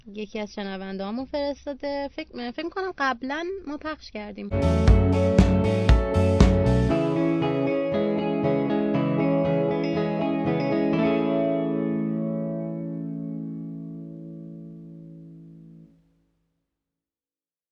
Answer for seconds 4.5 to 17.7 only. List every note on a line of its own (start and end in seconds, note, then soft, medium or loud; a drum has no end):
4.50 4.62 F#2 medium
4.50 4.62 C#3 medium
4.50 4.63 F#3 medium
4.50 4.87 F#3 medium
4.50 4.62 A3 medium
4.50 4.63 A3 medium
4.50 4.63 C#4 medium
4.50 4.61 A4 medium
4.50 5.38 A4 medium
4.62 4.83 E2 medium
4.62 4.88 F#3 soft
4.62 4.89 A3 soft
4.62 4.88 C#4 soft
4.62 4.87 A4 soft
4.62 open hi-hat medium
4.87 5.29 F#2 medium
4.87 5.13 F#2 medium
4.87 5.13 C#3 medium
4.87 5.13 F#3 medium
4.87 5.14 A3 medium
4.87 5.13 C#4 medium
4.87 5.12 A4 medium
4.87 kick medium
4.87 closed hi-hat medium
5.13 5.39 F#3 soft
5.13 5.39 A3 soft
5.13 5.39 C#4 soft
5.13 5.38 A4 medium
5.13 open hi-hat medium
5.38 5.59 F#2 loud
5.38 5.64 F#2 medium
5.38 5.64 C#3 medium
5.38 5.64 F#3 medium
5.38 5.64 A3 medium
5.38 5.64 C#4 medium
5.38 5.63 A4 medium
5.38 kick medium
5.38 snare loud
5.38 closed hi-hat medium
5.64 5.95 G#2 medium
5.64 5.86 F#3 soft
5.64 5.87 A3 soft
5.64 5.89 C#4 soft
5.64 5.89 A4 soft
5.64 open hi-hat medium
5.88 6.13 F#3 medium
5.88 6.14 A3 medium
5.88 6.14 C#4 medium
5.88 6.13 A4 medium
5.88 kick medium
5.88 closed hi-hat medium
6.14 6.36 F#2 medium
6.14 6.38 F#3 soft
6.14 6.39 A3 soft
6.14 6.39 C#4 soft
6.14 6.39 A4 medium
6.14 open hi-hat medium
6.39 6.64 F#2 medium
6.39 6.61 F#2 medium
6.39 6.65 C#3 medium
6.39 6.65 F#3 medium
6.39 6.65 A3 medium
6.39 6.64 C#4 medium
6.39 6.63 A4 medium
6.39 kick loud
6.39 snare loud
6.39 closed hi-hat medium
6.64 6.86 B1 medium
6.64 6.89 F#3 soft
6.64 6.90 A3 soft
6.64 6.89 C#4 soft
6.64 6.90 A4 soft
6.64 open hi-hat medium
6.89 7.15 C#3 medium
6.89 7.15 E3 medium
6.89 7.15 C#4 medium
6.89 7.15 E4 medium
6.89 7.14 G#4 medium
7.16 7.41 C#4 soft
7.16 7.42 E4 soft
7.16 7.41 G#4 soft
7.41 7.66 C#3 medium
7.41 7.67 E3 medium
7.41 7.67 C#4 medium
7.41 7.67 E4 medium
7.41 7.65 G#4 medium
7.66 7.92 C#4 soft
7.66 7.93 E4 soft
7.66 7.91 G#4 medium
7.92 8.17 E3 medium
7.92 8.69 G#3 medium
7.92 8.18 C#4 medium
7.92 8.17 E4 medium
7.92 8.16 G#4 medium
8.17 8.43 C#4 soft
8.17 8.43 E4 soft
8.17 8.42 G#4 medium
8.43 8.68 C#3 medium
8.43 8.68 E3 medium
8.43 8.69 C#4 medium
8.43 8.68 E4 medium
8.43 8.66 G#4 medium
8.68 9.97 G#3 medium
8.68 8.93 C#4 soft
8.68 8.94 E4 soft
8.68 8.93 G#4 soft
8.94 9.19 C#3 medium
8.94 9.19 E3 medium
8.94 9.19 C#4 medium
8.94 9.19 E4 medium
8.94 9.17 G#4 medium
9.18 9.44 C#4 soft
9.18 9.44 E4 soft
9.18 9.44 G#4 medium
9.44 9.69 C#3 medium
9.44 9.70 E3 medium
9.44 9.70 C#4 medium
9.44 9.69 E4 medium
9.44 9.67 G#4 medium
9.68 9.84 B3 medium
9.68 9.93 C#4 soft
9.68 9.94 E4 soft
9.68 9.94 G#4 soft
9.84 10.46 C#4 soft
9.93 10.20 E3 medium
9.93 10.72 G#3 medium
9.93 10.20 C#4 medium
9.93 10.20 E4 medium
9.93 10.18 G#4 medium
10.19 10.45 C#4 soft
10.19 10.45 E4 soft
10.19 10.45 G#4 soft
10.44 10.71 C#3 medium
10.44 10.71 E3 medium
10.44 10.60 B3 medium
10.44 10.71 C#4 medium
10.44 10.71 E4 medium
10.44 10.69 G#4 medium
10.60 11.02 C#4 soft
10.71 10.98 G#3 soft
10.71 10.96 C#4 soft
10.71 10.97 E4 soft
10.71 10.96 G#4 medium
10.92 15.83 E3 medium
10.92 15.83 A3 medium
10.98 15.89 A3 medium
10.98 15.88 C#4 medium
10.98 15.92 E4 medium
11.03 15.93 C#4 medium
11.03 15.95 G#4 medium